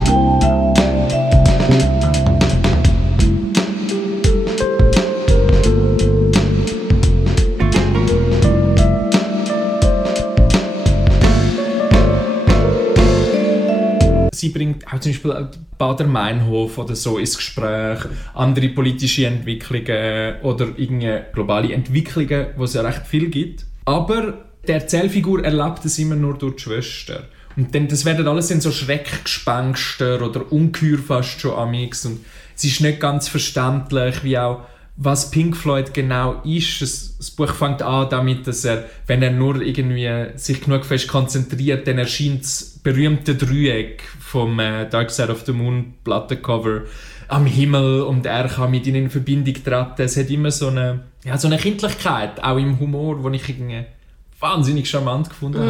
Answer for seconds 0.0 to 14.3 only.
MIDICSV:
0, 0, Header, 1, 7, 480
1, 0, Start_track
1, 0, Key_signature, -1, "major"
1, 0, Tempo, 697674
1, 37, Time_signature, 4, 2, 24, 8
1, 9832, End_track
2, 0, Start_track
2, 0, Title_t, "Vibraphone"
2, 0, Program_c, 0, 11
2, 58, Note_on_c, 0, 79, 91
2, 271, Note_off_c, 0, 79, 0
2, 295, Note_on_c, 0, 76, 83
2, 510, Note_off_c, 0, 76, 0
2, 537, Note_on_c, 0, 74, 77
2, 774, Note_off_c, 0, 74, 0
2, 774, Note_on_c, 0, 76, 76
2, 1698, Note_off_c, 0, 76, 0
2, 8938, Note_on_c, 0, 72, 74
2, 9174, Note_off_c, 0, 72, 0
2, 9175, Note_on_c, 0, 74, 89
2, 9413, Note_off_c, 0, 74, 0
2, 9415, Note_on_c, 0, 76, 83
2, 9832, Note_off_c, 0, 76, 0
2, 9832, End_track
3, 0, Start_track
3, 0, Title_t, "Tine electric piano"
3, 0, Program_c, 1, 4
3, 0, Control_c, 1, 64, 127
3, 39, Note_on_c, 1, 48, 62
3, 44, Note_on_c, 1, 58, 54
3, 45, Control_c, 1, 64, 0
3, 50, Note_on_c, 1, 62, 57
3, 58, Note_on_c, 1, 64, 59
3, 62, Note_on_c, 1, 70, 55
3, 104, Note_off_c, 1, 70, 0
3, 109, Note_on_c, 1, 72, 66
3, 176, Control_c, 1, 64, 127
3, 1930, Note_off_c, 1, 48, 0
3, 1933, Note_off_c, 1, 58, 0
3, 1936, Note_off_c, 1, 62, 0
3, 1940, Note_off_c, 1, 64, 0
3, 1965, Note_off_c, 1, 72, 0
3, 1965, Control_c, 1, 64, 0
3, 2070, Control_c, 1, 64, 127
3, 2204, Note_on_c, 1, 55, 49
3, 2209, Note_on_c, 1, 57, 41
3, 2213, Note_on_c, 1, 64, 55
3, 2539, Note_off_c, 1, 55, 0
3, 2541, Note_off_c, 1, 57, 0
3, 2543, Note_off_c, 1, 64, 0
3, 2691, Note_on_c, 1, 67, 76
3, 2931, Note_off_c, 1, 67, 0
3, 2932, Note_on_c, 1, 69, 81
3, 3168, Note_on_c, 1, 72, 102
3, 3172, Note_off_c, 1, 69, 0
3, 3651, Note_on_c, 1, 70, 84
3, 3657, Note_off_c, 1, 72, 0
3, 3756, Note_off_c, 1, 70, 0
3, 3883, Note_on_c, 1, 57, 53
3, 3887, Control_c, 1, 64, 0
3, 3887, Note_on_c, 1, 58, 48
3, 3890, Note_on_c, 1, 65, 54
3, 3892, Note_on_c, 1, 69, 79
3, 3989, Control_c, 1, 64, 127
3, 4572, Note_off_c, 1, 57, 0
3, 4574, Note_off_c, 1, 58, 0
3, 4576, Note_off_c, 1, 65, 0
3, 4577, Note_off_c, 1, 69, 0
3, 5320, Note_on_c, 1, 56, 55
3, 5323, Note_on_c, 1, 58, 51
3, 5327, Control_c, 1, 64, 0
3, 5327, Note_on_c, 1, 65, 61
3, 5457, Control_c, 1, 64, 127
3, 5567, Note_on_c, 1, 70, 85
3, 5672, Note_off_c, 1, 70, 0
3, 5775, Note_off_c, 1, 56, 0
3, 5776, Note_off_c, 1, 58, 0
3, 5778, Note_off_c, 1, 65, 0
3, 5802, Note_on_c, 1, 55, 52
3, 5806, Control_c, 1, 64, 0
3, 5808, Note_on_c, 1, 57, 50
3, 5810, Note_on_c, 1, 74, 96
3, 5812, Note_on_c, 1, 64, 61
3, 5915, Control_c, 1, 64, 127
3, 6027, Note_off_c, 1, 74, 0
3, 6046, Note_on_c, 1, 76, 95
3, 6492, Note_off_c, 1, 55, 0
3, 6495, Note_off_c, 1, 57, 0
3, 6497, Note_off_c, 1, 64, 0
3, 6534, Note_on_c, 1, 74, 95
3, 6536, Note_off_c, 1, 76, 0
3, 6772, Note_off_c, 1, 74, 0
3, 6772, Note_on_c, 1, 72, 83
3, 7457, Note_off_c, 1, 72, 0
3, 7725, Control_c, 1, 64, 0
3, 7725, Note_on_c, 1, 57, 51
3, 7728, Note_on_c, 1, 58, 49
3, 7733, Note_on_c, 1, 65, 60
3, 7841, Control_c, 1, 64, 127
3, 7968, Note_on_c, 1, 73, 91
3, 8059, Note_off_c, 1, 57, 0
3, 8061, Note_off_c, 1, 58, 0
3, 8063, Note_off_c, 1, 65, 0
3, 8111, Note_off_c, 1, 73, 0
3, 8117, Note_on_c, 1, 74, 94
3, 8198, Note_off_c, 1, 74, 0
3, 8214, Note_on_c, 1, 72, 91
3, 8599, Note_on_c, 1, 71, 88
3, 8601, Note_off_c, 1, 72, 0
3, 8662, Note_on_c, 1, 69, 68
3, 8663, Note_off_c, 1, 71, 0
3, 8681, Note_off_c, 1, 69, 0
3, 8694, Note_on_c, 1, 70, 89
3, 8821, Note_off_c, 1, 70, 0
3, 8841, Note_on_c, 1, 69, 83
3, 8929, Note_on_c, 1, 57, 53
3, 8932, Note_on_c, 1, 58, 48
3, 8934, Note_on_c, 1, 65, 53
3, 9140, Note_off_c, 1, 57, 0
3, 9141, Note_off_c, 1, 58, 0
3, 9142, Note_off_c, 1, 65, 0
3, 9165, Control_c, 1, 64, 0
3, 9167, Note_on_c, 1, 55, 57
3, 9171, Note_on_c, 1, 57, 56
3, 9175, Note_on_c, 1, 62, 65
3, 9271, Control_c, 1, 64, 127
3, 9618, Note_off_c, 1, 55, 0
3, 9619, Note_off_c, 1, 69, 0
3, 9620, Note_off_c, 1, 57, 0
3, 9622, Note_off_c, 1, 62, 0
3, 9634, Note_on_c, 1, 53, 58
3, 9640, Note_on_c, 1, 60, 55
3, 9644, Control_c, 1, 64, 0
3, 9648, Note_on_c, 1, 64, 55
3, 9654, Note_on_c, 1, 67, 52
3, 9660, Note_on_c, 1, 69, 65
3, 9758, Control_c, 1, 64, 127
3, 9832, Note_off_c, 1, 53, 0
3, 9832, Note_off_c, 1, 60, 0
3, 9832, Note_off_c, 1, 64, 0
3, 9832, Note_off_c, 1, 67, 0
3, 9832, Note_off_c, 1, 69, 0
3, 9832, End_track
4, 0, Start_track
4, 0, Title_t, "Hollow-body jazz guitar"
4, 0, Program_c, 2, 26
4, 5231, Note_on_c, 2, 65, 70
4, 5236, Note_on_c, 2, 57, 58
4, 5317, Note_off_c, 2, 65, 0
4, 5320, Note_off_c, 2, 57, 0
4, 5327, Note_on_c, 2, 68, 85
4, 5334, Note_on_c, 2, 60, 72
4, 5460, Note_off_c, 2, 68, 0
4, 5463, Note_off_c, 2, 60, 0
4, 5467, Note_on_c, 2, 70, 74
4, 5471, Note_on_c, 2, 61, 61
4, 5783, Note_off_c, 2, 70, 0
4, 5785, Note_off_c, 2, 61, 0
4, 7728, Note_on_c, 2, 65, 97
4, 7732, Note_on_c, 2, 57, 97
4, 7895, Note_off_c, 2, 65, 0
4, 7897, Note_off_c, 2, 57, 0
4, 8208, Note_on_c, 2, 65, 84
4, 8212, Note_on_c, 2, 57, 87
4, 8375, Note_off_c, 2, 65, 0
4, 8377, Note_off_c, 2, 57, 0
4, 8592, Note_on_c, 2, 65, 94
4, 8596, Note_on_c, 2, 57, 92
4, 8742, Note_off_c, 2, 65, 0
4, 8745, Note_off_c, 2, 57, 0
4, 8927, Note_on_c, 2, 65, 96
4, 8931, Note_on_c, 2, 57, 100
4, 9094, Note_off_c, 2, 65, 0
4, 9097, Note_off_c, 2, 57, 0
4, 9832, End_track
5, 0, Start_track
5, 0, Title_t, "Fretless electric bass"
5, 0, Program_c, 3, 35
5, 49, Note_on_c, 3, 36, 96
5, 256, Note_off_c, 3, 36, 0
5, 288, Note_on_c, 3, 36, 97
5, 707, Note_off_c, 3, 36, 0
5, 921, Note_on_c, 3, 36, 84
5, 997, Note_off_c, 3, 36, 0
5, 1161, Note_on_c, 3, 48, 89
5, 1236, Note_off_c, 3, 48, 0
5, 1252, Note_on_c, 3, 36, 84
5, 1397, Note_off_c, 3, 36, 0
5, 1397, Note_on_c, 3, 38, 84
5, 1494, Note_off_c, 3, 38, 0
5, 1494, Note_on_c, 3, 36, 87
5, 1699, Note_off_c, 3, 36, 0
5, 1738, Note_on_c, 3, 28, 81
5, 1857, Note_off_c, 3, 28, 0
5, 1967, Note_on_c, 3, 29, 91
5, 2303, Note_off_c, 3, 29, 0
5, 3306, Note_on_c, 3, 33, 77
5, 3388, Note_off_c, 3, 33, 0
5, 3639, Note_on_c, 3, 30, 85
5, 3850, Note_off_c, 3, 30, 0
5, 3890, Note_on_c, 3, 31, 97
5, 4096, Note_off_c, 3, 31, 0
5, 4133, Note_on_c, 3, 31, 92
5, 4550, Note_off_c, 3, 31, 0
5, 4758, Note_on_c, 3, 29, 87
5, 5047, Note_off_c, 3, 29, 0
5, 5238, Note_on_c, 3, 31, 84
5, 5315, Note_off_c, 3, 31, 0
5, 5337, Note_on_c, 3, 30, 97
5, 5482, Note_off_c, 3, 30, 0
5, 5482, Note_on_c, 3, 32, 85
5, 5557, Note_off_c, 3, 32, 0
5, 5577, Note_on_c, 3, 28, 82
5, 5780, Note_off_c, 3, 28, 0
5, 5803, Note_on_c, 3, 29, 105
5, 6140, Note_off_c, 3, 29, 0
5, 7144, Note_on_c, 3, 33, 85
5, 7227, Note_off_c, 3, 33, 0
5, 7479, Note_on_c, 3, 30, 90
5, 7690, Note_off_c, 3, 30, 0
5, 7723, Note_on_c, 3, 31, 102
5, 7892, Note_off_c, 3, 31, 0
5, 8204, Note_on_c, 3, 31, 99
5, 8372, Note_off_c, 3, 31, 0
5, 8591, Note_on_c, 3, 31, 96
5, 8742, Note_off_c, 3, 31, 0
5, 8925, Note_on_c, 3, 31, 96
5, 9093, Note_off_c, 3, 31, 0
5, 9647, Note_on_c, 3, 29, 89
5, 9832, Note_off_c, 3, 29, 0
5, 9832, End_track
6, 0, Start_track
6, 0, Title_t, "Muted fretless electric bass strokes"
6, 772, Note_on_c, 9, 29, 46
6, 841, Note_off_c, 9, 29, 0
6, 2358, Note_on_c, 9, 29, 42
6, 2427, Note_off_c, 9, 29, 0
6, 3175, Note_on_c, 9, 29, 43
6, 3243, Note_off_c, 9, 29, 0
6, 4617, Note_on_c, 9, 29, 42
6, 4685, Note_off_c, 9, 29, 0
6, 5084, Note_on_c, 9, 29, 44
6, 5153, Note_off_c, 9, 29, 0
6, 6199, Note_on_c, 9, 29, 42
6, 6268, Note_off_c, 9, 29, 0
6, 7011, Note_on_c, 9, 29, 43
6, 7080, Note_off_c, 9, 29, 0
6, 9832, End_track
7, 0, Start_track
7, 0, Title_t, "Drums"
7, 39, Note_on_c, 9, 42, 72
7, 108, Note_off_c, 9, 42, 0
7, 283, Note_on_c, 9, 42, 69
7, 352, Note_off_c, 9, 42, 0
7, 520, Note_on_c, 9, 42, 79
7, 536, Note_on_c, 9, 38, 113
7, 588, Note_off_c, 9, 42, 0
7, 604, Note_off_c, 9, 38, 0
7, 755, Note_on_c, 9, 42, 59
7, 823, Note_off_c, 9, 42, 0
7, 905, Note_on_c, 9, 42, 41
7, 911, Note_on_c, 9, 36, 89
7, 974, Note_off_c, 9, 42, 0
7, 980, Note_off_c, 9, 36, 0
7, 1002, Note_on_c, 9, 42, 93
7, 1003, Note_on_c, 9, 36, 89
7, 1021, Note_on_c, 9, 38, 56
7, 1071, Note_off_c, 9, 36, 0
7, 1071, Note_off_c, 9, 42, 0
7, 1090, Note_off_c, 9, 38, 0
7, 1101, Note_on_c, 9, 38, 53
7, 1170, Note_off_c, 9, 38, 0
7, 1179, Note_on_c, 9, 38, 61
7, 1236, Note_on_c, 9, 42, 66
7, 1248, Note_off_c, 9, 38, 0
7, 1305, Note_off_c, 9, 42, 0
7, 1386, Note_on_c, 9, 42, 47
7, 1455, Note_off_c, 9, 42, 0
7, 1472, Note_on_c, 9, 42, 78
7, 1541, Note_off_c, 9, 42, 0
7, 1558, Note_on_c, 9, 45, 68
7, 1627, Note_off_c, 9, 45, 0
7, 1659, Note_on_c, 9, 38, 89
7, 1717, Note_on_c, 9, 42, 59
7, 1728, Note_off_c, 9, 38, 0
7, 1785, Note_off_c, 9, 42, 0
7, 1818, Note_on_c, 9, 38, 89
7, 1879, Note_on_c, 9, 43, 79
7, 1887, Note_off_c, 9, 38, 0
7, 1948, Note_off_c, 9, 43, 0
7, 1958, Note_on_c, 9, 36, 97
7, 1959, Note_on_c, 9, 42, 66
7, 2027, Note_off_c, 9, 36, 0
7, 2028, Note_off_c, 9, 42, 0
7, 2196, Note_on_c, 9, 36, 88
7, 2202, Note_on_c, 9, 42, 67
7, 2264, Note_off_c, 9, 36, 0
7, 2271, Note_off_c, 9, 42, 0
7, 2441, Note_on_c, 9, 42, 78
7, 2457, Note_on_c, 9, 38, 109
7, 2509, Note_off_c, 9, 42, 0
7, 2525, Note_off_c, 9, 38, 0
7, 2675, Note_on_c, 9, 42, 57
7, 2743, Note_off_c, 9, 42, 0
7, 2917, Note_on_c, 9, 42, 86
7, 2920, Note_on_c, 9, 36, 92
7, 2986, Note_off_c, 9, 42, 0
7, 2989, Note_off_c, 9, 36, 0
7, 3075, Note_on_c, 9, 38, 31
7, 3144, Note_off_c, 9, 38, 0
7, 3149, Note_on_c, 9, 42, 65
7, 3218, Note_off_c, 9, 42, 0
7, 3299, Note_on_c, 9, 36, 87
7, 3368, Note_off_c, 9, 36, 0
7, 3390, Note_on_c, 9, 42, 77
7, 3416, Note_on_c, 9, 38, 98
7, 3459, Note_off_c, 9, 42, 0
7, 3485, Note_off_c, 9, 38, 0
7, 3632, Note_on_c, 9, 36, 82
7, 3636, Note_on_c, 9, 42, 61
7, 3701, Note_off_c, 9, 36, 0
7, 3705, Note_off_c, 9, 42, 0
7, 3778, Note_on_c, 9, 36, 84
7, 3802, Note_on_c, 9, 38, 32
7, 3846, Note_off_c, 9, 36, 0
7, 3871, Note_off_c, 9, 38, 0
7, 3877, Note_on_c, 9, 42, 66
7, 3946, Note_off_c, 9, 42, 0
7, 4122, Note_on_c, 9, 42, 68
7, 4191, Note_off_c, 9, 42, 0
7, 4358, Note_on_c, 9, 42, 79
7, 4374, Note_on_c, 9, 38, 109
7, 4427, Note_off_c, 9, 42, 0
7, 4442, Note_off_c, 9, 38, 0
7, 4591, Note_on_c, 9, 42, 62
7, 4660, Note_off_c, 9, 42, 0
7, 4749, Note_on_c, 9, 36, 89
7, 4818, Note_off_c, 9, 36, 0
7, 4837, Note_on_c, 9, 42, 88
7, 4839, Note_on_c, 9, 36, 88
7, 4906, Note_off_c, 9, 42, 0
7, 4908, Note_off_c, 9, 36, 0
7, 4998, Note_on_c, 9, 38, 31
7, 5066, Note_off_c, 9, 38, 0
7, 5073, Note_on_c, 9, 42, 67
7, 5076, Note_on_c, 9, 36, 83
7, 5142, Note_off_c, 9, 42, 0
7, 5145, Note_off_c, 9, 36, 0
7, 5313, Note_on_c, 9, 42, 78
7, 5339, Note_on_c, 9, 38, 95
7, 5382, Note_off_c, 9, 42, 0
7, 5408, Note_off_c, 9, 38, 0
7, 5556, Note_on_c, 9, 42, 56
7, 5624, Note_off_c, 9, 42, 0
7, 5721, Note_on_c, 9, 38, 31
7, 5790, Note_off_c, 9, 38, 0
7, 5795, Note_on_c, 9, 36, 95
7, 5796, Note_on_c, 9, 42, 72
7, 5864, Note_off_c, 9, 36, 0
7, 5864, Note_off_c, 9, 42, 0
7, 6033, Note_on_c, 9, 36, 86
7, 6041, Note_on_c, 9, 42, 72
7, 6102, Note_off_c, 9, 36, 0
7, 6110, Note_off_c, 9, 42, 0
7, 6274, Note_on_c, 9, 42, 87
7, 6289, Note_on_c, 9, 38, 112
7, 6342, Note_off_c, 9, 42, 0
7, 6358, Note_off_c, 9, 38, 0
7, 6508, Note_on_c, 9, 42, 59
7, 6577, Note_off_c, 9, 42, 0
7, 6755, Note_on_c, 9, 42, 90
7, 6758, Note_on_c, 9, 36, 95
7, 6823, Note_off_c, 9, 42, 0
7, 6827, Note_off_c, 9, 36, 0
7, 6916, Note_on_c, 9, 38, 34
7, 6985, Note_off_c, 9, 38, 0
7, 6988, Note_on_c, 9, 42, 64
7, 7057, Note_off_c, 9, 42, 0
7, 7137, Note_on_c, 9, 36, 90
7, 7206, Note_off_c, 9, 36, 0
7, 7225, Note_on_c, 9, 42, 76
7, 7251, Note_on_c, 9, 38, 93
7, 7294, Note_off_c, 9, 42, 0
7, 7320, Note_off_c, 9, 38, 0
7, 7471, Note_on_c, 9, 36, 87
7, 7472, Note_on_c, 9, 42, 61
7, 7540, Note_off_c, 9, 36, 0
7, 7541, Note_off_c, 9, 42, 0
7, 7616, Note_on_c, 9, 36, 84
7, 7639, Note_on_c, 9, 38, 32
7, 7685, Note_off_c, 9, 36, 0
7, 7708, Note_off_c, 9, 38, 0
7, 7714, Note_on_c, 9, 49, 74
7, 7716, Note_on_c, 9, 36, 106
7, 7734, Note_on_c, 9, 38, 97
7, 7783, Note_off_c, 9, 49, 0
7, 7785, Note_off_c, 9, 36, 0
7, 7803, Note_off_c, 9, 38, 0
7, 8196, Note_on_c, 9, 36, 112
7, 8212, Note_on_c, 9, 38, 106
7, 8265, Note_off_c, 9, 36, 0
7, 8281, Note_off_c, 9, 38, 0
7, 8582, Note_on_c, 9, 36, 107
7, 8601, Note_on_c, 9, 38, 105
7, 8651, Note_off_c, 9, 36, 0
7, 8670, Note_off_c, 9, 38, 0
7, 8916, Note_on_c, 9, 49, 80
7, 8918, Note_on_c, 9, 36, 112
7, 8936, Note_on_c, 9, 38, 104
7, 8985, Note_off_c, 9, 49, 0
7, 8987, Note_off_c, 9, 36, 0
7, 9004, Note_off_c, 9, 38, 0
7, 9636, Note_on_c, 9, 42, 67
7, 9638, Note_on_c, 9, 36, 93
7, 9705, Note_off_c, 9, 42, 0
7, 9706, Note_off_c, 9, 36, 0
7, 9832, End_track
0, 0, End_of_file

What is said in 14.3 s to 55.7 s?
Sie bringt auch zum Beispiel Bader-Meinhof oder so ins Gespräch, andere politische Entwicklungen oder irgendeine globale Entwicklungen, wo es ja recht viel gibt. Aber der Erzählfigur erlebt es immer nur durch die Schwester. Und dann, das werden alles in so Schreckgespenster oder Ungeheuer fast schon amix und es ist nicht ganz verständlich, wie auch was Pink Floyd genau ist. Das, das, Buch fängt an damit, dass er, wenn er nur irgendwie sich genug fest konzentriert, dann erscheint das berühmte Dreieck vom äh, Dark Side of the Moon Plattencover am Himmel und er kann mit ihnen in Verbindung treten. Es hat immer so eine, ja, so eine Kindlichkeit, auch im Humor, die ich irgendwie wahnsinnig charmant gefunden mhm.